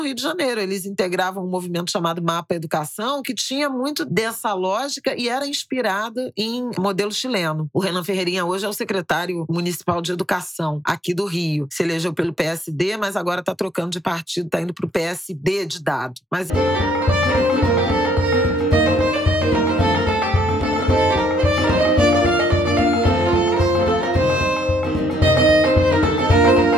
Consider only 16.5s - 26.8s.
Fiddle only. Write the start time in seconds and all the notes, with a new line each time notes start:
16.55 A4
16.76 G4
16.83 A#4
17.05 C5
17.10 D5
17.32 A#4
17.37 C5
17.58 A4
17.64 A#4
17.79 G4
17.91 A4
18.06 A#4
18.16 A#4
18.72 D#5
18.86 C5
18.98 C5
19.13 D5
19.25 D#5
19.42 C5
19.54 A#4
19.69 C5
19.79 A4
19.96 A#4
20.07 A4
20.22 G4
20.34 A4
20.62 A4
20.90 A4
21.12 G4
21.18 A#4
21.38 C5
21.43 D5
21.63 A#4
21.70 C5
21.78 D#5
21.97 D5
22.14 D5
22.25 F5
22.40 D#5
22.50 D5
22.65 D5
22.77 F5
23.04 A4
23.25 F4
23.32 A4
23.52 A#4
23.57 C5
23.80 A4
23.84 A4
24.01 A#4
24.13 C5
25.22 D#5
25.36 D#5
25.66 C5
25.76 C5
25.92 A#4
26.03 A4
26.19 A4
26.31 A#4
26.47 C5
26.59 A#4
26.73 C5